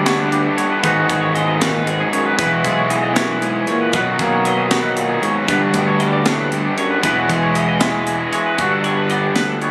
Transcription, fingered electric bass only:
0.00 0.47 D2 medium
0.84 1.07 G#1 medium
1.10 2.02 G#1 medium
2.39 2.62 E1 medium
2.65 3.57 B1 medium
3.94 4.17 B1 loud
4.19 5.12 B1 medium
5.49 5.72 G1 medium
5.74 6.67 D2 medium
7.04 7.27 E1 loud
7.29 8.22 E1 medium
8.59 9.28 G1 medium
9.37 9.70 D2 medium

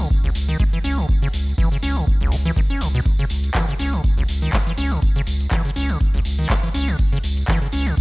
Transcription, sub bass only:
0.24 0.33 G#1 medium
0.35 0.55 C#2 medium
0.84 1.04 C#2 medium
1.33 1.54 C#2 loud
1.83 2.03 C#2 medium
2.21 2.30 G#1 medium
2.32 2.52 C#2 medium
2.81 3.01 C#2 medium
3.30 3.50 C#2 loud
3.79 3.99 C#2 medium
4.17 4.26 G#1 medium
4.29 4.49 C#2 medium
4.78 4.98 C#2 medium
5.27 5.47 C#2 loud
5.76 5.96 C#2 medium
6.14 6.23 G#1 medium
6.25 6.45 C#2 medium
6.74 6.95 C#2 medium
7.24 7.44 C#2 loud
7.73 7.93 C#2 medium

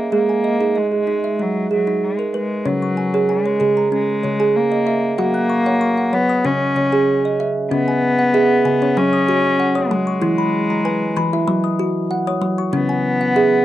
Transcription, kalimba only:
0.00 0.12 D#5 soft
0.00 0.12 E5 medium
0.12 0.44 G#3 medium
0.12 0.59 G#4 medium
0.29 0.76 G#5 soft
0.44 0.74 D#5 medium
0.61 0.92 D#4 medium
0.61 0.91 G#4 soft
0.76 1.24 D#5 soft
0.92 1.39 G#4 soft
1.07 1.39 D#4 medium
1.24 1.71 E5 medium
1.39 1.71 G#3 medium
1.71 2.19 G#4 medium
1.87 2.19 D#4 medium
2.19 2.66 A#4 soft
2.34 2.66 B4 medium
2.65 3.46 C#3 medium
2.65 2.97 C#4 medium
2.65 3.13 C#5 medium
2.82 3.29 C#6 soft
2.97 3.28 G#5 medium
3.14 3.46 G#4 medium
3.14 3.45 C#5 medium
3.29 3.77 G#5 medium
3.46 3.92 C#5 medium
3.60 4.14 C#3 medium
3.60 3.92 G#4 medium
3.77 4.24 A#5 medium
3.92 4.24 C#4 medium
4.23 4.51 C#3 medium
4.23 4.72 C#5 medium
4.40 4.72 G#4 medium
4.40 4.87 G#5 medium
4.72 5.19 D#5 medium
4.87 5.19 E5 medium
5.18 5.99 F#3 medium
5.18 5.50 F#4 medium
5.18 5.65 F#5 medium
5.34 5.81 F#6 soft
5.49 5.80 C#6 medium
5.66 5.98 C#5 medium
5.66 5.96 F#5 medium
5.81 6.30 C#6 medium
5.98 6.45 F#5 medium
6.13 6.40 F#3 medium
6.13 6.45 C#5 medium
6.30 6.61 D#6 medium
6.45 6.72 C#3 medium
6.45 6.77 C#4 medium
6.76 7.03 C#3 medium
6.76 7.25 C#5 medium
6.92 7.25 G#4 medium
6.92 7.39 G#5 medium
7.25 7.72 D#5 medium
7.40 7.71 E5 medium
7.71 8.51 C#3 medium
7.71 8.03 C#4 medium
7.88 8.34 G#5 medium
8.19 8.66 F#5 medium
8.34 8.66 G#4 medium
8.34 8.82 E5 medium
8.65 8.92 C#3 medium
8.65 9.13 G#5 medium
8.82 8.97 C#4 medium
8.82 9.14 C#5 medium
8.97 9.77 F#3 loud
9.13 9.60 D#6 medium
9.28 9.60 F#4 medium
9.59 10.08 F#5 medium
9.75 10.07 C#5 medium
9.75 10.22 D#6 medium
9.91 10.18 F#3 loud
10.07 10.39 C#6 medium
10.22 11.02 E3 medium
10.22 10.54 E4 medium
10.38 10.85 B5 medium
10.70 11.17 A#5 medium
10.85 11.17 B4 medium
10.85 11.33 G#5 medium
11.16 11.43 E3 medium
11.16 11.65 B5 medium
11.33 11.48 E4 medium
11.33 11.65 E5 medium
11.48 12.27 F#3 loud
11.64 12.10 D#6 medium
11.79 12.11 F#4 medium
12.11 12.58 F#5 medium
12.27 12.59 C#5 medium
12.27 12.73 D#6 medium
12.41 12.68 F#3 loud
12.58 12.90 C#6 medium
12.73 13.52 C#3 medium
12.73 13.05 C#4 medium
12.89 13.36 G#5 medium
13.21 13.64 F#5 medium
13.36 13.64 G#4 medium
13.36 13.64 E5 medium

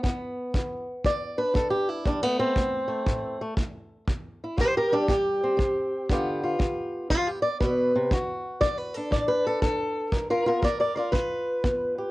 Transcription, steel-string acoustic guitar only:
0.03 0.51 G2 medium
0.03 2.04 B3 soft
0.54 1.02 D3 medium
1.04 1.52 D3 medium
1.04 1.39 D5 medium
1.38 2.04 D4 soft
1.38 1.55 B4 medium
1.54 2.02 D3 medium
1.54 1.70 A4 medium
1.70 1.89 G4 medium
1.89 2.06 E4 medium
2.06 2.53 D3 medium
2.06 2.23 G3 soft
2.06 2.22 D4 medium
2.23 2.56 A3 soft
2.23 2.39 B3 loud
2.39 3.40 C4 loud
2.57 2.87 A3 medium
2.88 3.39 A3 soft
3.06 3.54 A2 medium
3.41 3.56 A3 soft
3.57 4.04 A3 medium
4.08 4.55 C3 medium
4.44 4.60 E4 soft
4.57 4.91 G3 medium
4.57 4.76 G4 medium
4.57 4.76 C5 loud
4.77 4.92 G4 medium
4.77 4.93 A#4 medium
4.92 5.56 G3 medium
4.92 5.09 D4 medium
4.92 5.08 G4 medium
5.09 5.56 C3 medium
5.09 6.10 G4 loud
5.43 6.08 C4 soft
5.57 6.05 G3 medium
6.10 6.57 G2 medium
6.10 6.58 D3 medium
6.10 8.10 B3 soft
6.10 6.42 F4 medium
6.10 7.25 G4 medium
6.43 7.09 F4 soft
6.59 7.06 D3 medium
7.10 7.58 D3 medium
7.10 7.27 F4 loud
7.27 7.42 G4 loud
7.42 7.60 D5 medium
7.60 7.94 B2 medium
7.60 8.11 B4 medium
7.95 8.12 C3 medium
8.12 8.59 D3 medium
8.12 8.94 F#4 medium
8.61 8.95 D4 medium
8.61 8.78 D5 loud
8.78 8.95 B4 medium
8.94 9.62 D4 medium
8.94 9.12 A4 loud
9.11 9.59 A2 medium
9.11 9.28 D5 medium
9.28 9.45 B4 loud
9.47 9.61 A4 loud
9.62 10.12 D4 medium
9.62 10.13 A4 loud
10.12 10.60 G3 medium
10.12 10.29 F4 medium
10.12 10.29 A#4 medium
10.30 10.45 F4 medium
10.30 10.46 A#4 medium
10.46 10.63 B3 soft
10.46 10.63 F4 medium
10.46 10.61 A#4 medium
10.62 11.11 B3 medium
10.62 10.79 A#4 medium
10.62 10.79 D5 medium
10.80 10.94 A#4 medium
10.80 10.96 D5 medium
10.96 12.11 F4 soft
10.96 11.13 A#4 medium
10.96 11.11 D5 medium
11.12 11.61 D3 medium
11.12 12.11 B4 loud
11.64 12.11 B3 medium
11.98 12.11 G4 soft

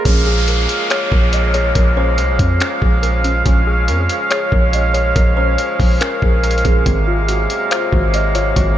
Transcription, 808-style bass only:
0.05 0.67 A#1 loud
1.12 1.73 A#1 loud
1.75 2.20 A#1 loud
2.18 2.30 C2 medium
2.29 2.39 A#1 loud
2.39 2.60 F2 loud
2.82 3.43 A#1 loud
3.46 3.90 A#1 loud
3.88 4.08 F2 loud
4.52 5.13 A#1 loud
5.16 5.57 A#1 loud
5.80 6.00 A#1 loud
6.22 6.63 A#1 loud
6.65 6.85 A#1 loud
6.86 7.47 G#1 loud
7.93 8.54 G#1 loud
8.56 8.77 G#1 loud

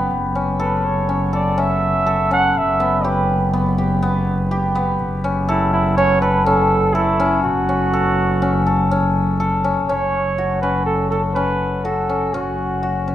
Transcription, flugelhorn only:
0.60 0.87 B4 medium
0.85 1.34 C#5 medium
1.35 1.61 D5 medium
1.60 2.32 E5 loud
2.33 2.59 F#5 loud
2.58 3.09 E5 loud
3.07 3.55 B4 medium
5.49 5.72 E4 medium
5.73 5.96 E4 medium
5.97 6.20 C#5 loud
6.21 6.47 B4 medium
6.46 6.96 A4 loud
6.94 7.43 E4 medium
7.43 9.36 F#4 loud
9.88 10.58 C#5 loud
10.61 10.85 B4 medium
10.86 11.09 A4 medium
11.11 11.22 A4 medium
11.35 11.86 B4 medium
11.85 12.35 A4 medium
12.34 13.15 F#4 medium

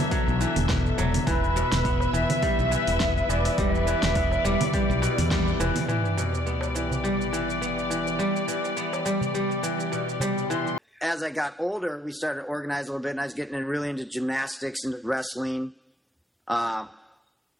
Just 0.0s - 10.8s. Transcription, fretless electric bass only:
0.28 0.44 B1 loud
0.57 0.90 E1 loud
0.99 1.18 E1 medium
1.27 1.62 E1 loud
1.73 2.06 E1 medium
2.14 2.24 E1 loud
2.59 2.75 B1 medium
2.88 3.21 E1 loud
3.29 3.48 E1 medium
3.58 3.93 E1 loud
4.03 4.37 E1 medium
4.45 4.55 E1 loud
4.90 5.06 B1 loud
5.19 5.52 E2 medium
5.60 5.70 E1 loud

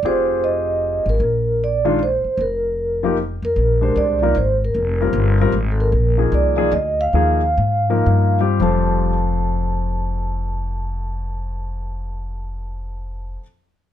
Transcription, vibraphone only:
0.06 0.45 C5 medium
0.44 1.04 D#5 medium
1.09 1.63 A#4 medium
1.64 2.02 D5 medium
2.03 2.42 C5 medium
2.41 3.14 A#4 medium
3.45 3.98 A#4 medium
3.97 4.37 D5 medium
4.37 4.48 C5 medium
4.65 4.99 A#4 medium
5.72 5.79 A4 medium
5.80 6.29 A#4 medium
6.34 6.74 D5 medium
6.73 7.00 D#5 medium
7.01 8.38 F5 medium
8.62 13.38 A5 medium

